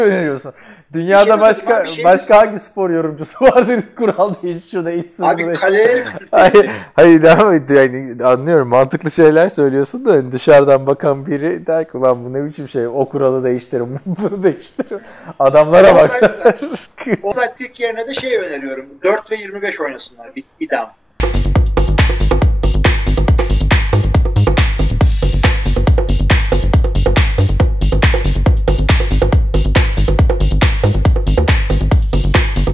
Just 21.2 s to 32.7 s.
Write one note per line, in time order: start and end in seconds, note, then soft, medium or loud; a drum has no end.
21.23 high bongo medium
21.34 21.42 G1 loud
21.34 open hi-hat loud
21.45 21.52 G1 medium
21.45 closed hi-hat medium
21.55 kick loud
21.55 closed hi-hat medium
21.55 high bongo soft
21.66 closed hi-hat soft
21.77 21.85 G#1 medium
21.77 open hi-hat loud
21.77 high bongo medium
21.88 21.96 G#1 medium
21.88 closed hi-hat medium
21.99 kick loud
21.99 clap loud
21.99 closed hi-hat medium
22.09 high bongo soft
22.20 22.28 G#1 loud
22.20 open hi-hat loud
22.31 22.39 G#1 medium
22.31 closed hi-hat medium
22.31 high bongo medium
22.42 kick loud
22.42 closed hi-hat medium
22.63 22.71 G#1 medium
22.63 open hi-hat loud
22.63 high bongo soft
22.74 22.82 G#1 medium
22.74 closed hi-hat medium
22.85 kick loud
22.85 clap loud
22.85 closed hi-hat medium
22.85 high bongo medium
23.07 23.14 G#1 loud
23.07 open hi-hat loud
23.17 23.25 G#1 medium
23.17 closed hi-hat medium
23.17 high bongo soft
23.28 kick loud
23.28 closed hi-hat medium
23.39 clap soft
23.39 open hi-hat medium
23.39 high bongo medium
23.50 23.57 G#1 loud
23.50 open hi-hat loud
23.61 23.68 G#1 medium
23.61 closed hi-hat medium
23.71 kick loud
23.71 clap loud
23.71 closed hi-hat medium
23.71 high bongo soft
23.93 24.01 G#2 loud
23.93 open hi-hat loud
23.93 high bongo medium
24.04 24.11 G#1 medium
24.04 closed hi-hat medium
24.14 kick loud
24.14 closed hi-hat medium
24.25 high bongo soft
24.36 24.44 G#2 medium
24.36 open hi-hat loud
24.47 24.55 G#1 medium
24.47 closed hi-hat medium
24.47 high bongo medium
24.58 kick loud
24.58 clap loud
24.58 closed hi-hat medium
24.79 24.87 G#1 loud
24.79 open hi-hat loud
24.79 high bongo soft
24.90 24.98 D#1 medium
24.90 closed hi-hat medium
25.01 kick loud
25.01 closed hi-hat medium
25.01 crash medium
25.12 closed hi-hat soft
25.22 25.30 G1 loud
25.22 open hi-hat loud
25.22 high bongo soft
25.33 25.41 G1 medium
25.33 closed hi-hat medium
25.44 kick loud
25.44 clap loud
25.44 closed hi-hat medium
25.44 high bongo medium
25.66 25.73 G1 medium
25.66 open hi-hat loud
25.76 25.84 G1 medium
25.76 closed hi-hat medium
25.76 high bongo soft
25.87 kick loud
25.87 closed hi-hat medium
25.98 high bongo medium
26.09 26.16 G1 medium
26.09 open hi-hat loud
26.20 26.27 G1 medium
26.20 closed hi-hat medium
26.30 kick loud
26.30 clap loud
26.30 closed hi-hat medium
26.30 high bongo soft
26.52 26.60 G1 loud
26.52 open hi-hat loud
26.52 high bongo medium
26.63 26.70 G1 medium
26.63 closed hi-hat medium
26.74 kick loud
26.74 closed hi-hat medium
26.84 closed hi-hat soft
26.84 high bongo soft
26.95 27.03 G1 loud
26.95 open hi-hat loud
27.06 27.14 G1 medium
27.06 closed hi-hat medium
27.06 high bongo medium
27.17 kick loud
27.17 clap loud
27.17 closed hi-hat medium
27.38 27.46 G2 loud
27.38 open hi-hat loud
27.38 high bongo soft
27.49 27.57 G1 medium
27.49 closed hi-hat medium
27.60 kick loud
27.60 closed hi-hat medium
27.60 high bongo medium
27.81 27.89 G#1 medium
27.81 open hi-hat loud
27.92 28.00 G#1 medium
27.92 closed hi-hat medium
27.92 high bongo soft
28.03 kick loud
28.03 clap loud
28.03 closed hi-hat medium
28.14 high bongo medium
28.25 28.32 G1 loud
28.25 open hi-hat loud
28.35 28.43 G1 medium
28.35 closed hi-hat medium
28.46 kick loud
28.46 closed hi-hat medium
28.46 high bongo soft
28.57 closed hi-hat soft
28.68 28.75 G#1 loud
28.68 open hi-hat loud
28.68 high bongo medium
28.78 28.86 G#1 medium
28.78 closed hi-hat medium
28.89 kick loud
28.89 clap loud
28.89 closed hi-hat medium
29.00 high bongo soft
29.11 29.19 G#1 loud
29.11 open hi-hat loud
29.22 29.29 G#1 medium
29.22 closed hi-hat medium
29.22 high bongo medium
29.32 kick loud
29.32 closed hi-hat medium
29.54 29.62 G#1 loud
29.54 open hi-hat loud
29.54 high bongo soft
29.65 29.73 G#1 medium
29.65 closed hi-hat medium
29.76 kick loud
29.76 clap loud
29.76 closed hi-hat medium
29.76 high bongo medium
29.97 30.05 G#1 loud
29.97 open hi-hat loud
30.08 30.16 G#1 medium
30.08 closed hi-hat medium
30.08 high bongo soft
30.19 kick loud
30.19 closed hi-hat medium
30.30 closed hi-hat soft
30.30 high bongo medium
30.40 30.48 G#1 loud
30.40 open hi-hat loud
30.51 30.59 G#1 medium
30.51 closed hi-hat soft
30.62 kick loud
30.62 clap loud
30.62 closed hi-hat medium
30.62 high bongo soft
30.84 30.91 G#2 medium
30.84 open hi-hat loud
30.84 high bongo medium
30.94 31.02 G#1 medium
30.94 closed hi-hat medium
31.05 kick loud
31.05 closed hi-hat medium
31.16 high bongo soft
31.27 31.34 G#1 medium
31.27 open hi-hat loud
31.38 31.45 D#2 medium
31.38 closed hi-hat medium
31.38 high bongo medium
31.48 kick loud
31.48 clap loud
31.48 closed hi-hat medium
31.70 31.78 G#1 loud
31.70 open hi-hat loud
31.70 high bongo soft
31.81 31.88 G#1 medium
31.81 closed hi-hat medium
31.91 kick loud
31.91 closed hi-hat medium
31.91 ride medium
32.02 closed hi-hat soft
32.13 32.21 G1 loud
32.13 open hi-hat loud
32.13 ride medium
32.13 high bongo soft
32.24 32.32 G1 medium
32.24 closed hi-hat medium
32.35 kick loud
32.35 clap loud
32.35 closed hi-hat medium
32.35 ride medium
32.35 high bongo medium
32.56 32.64 G1 loud
32.56 open hi-hat loud
32.56 ride medium
32.67 32.74 G1 medium
32.67 closed hi-hat medium
32.67 high bongo soft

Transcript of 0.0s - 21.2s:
öneriyorsun. Dünyada başka şey başka hangi spor yorumcusu vardır kural değiş şu bu Abi kaleleri Hayır, hayır devam et. Yani anlıyorum mantıklı şeyler söylüyorsun da dışarıdan bakan biri der ki ulan bu ne biçim şey o kuralı değiştirin bunu değiştirin. Adamlara bak. Offside kick yerine de şey öneriyorum. 4 ve 25 oynasınlar bir, bir dam.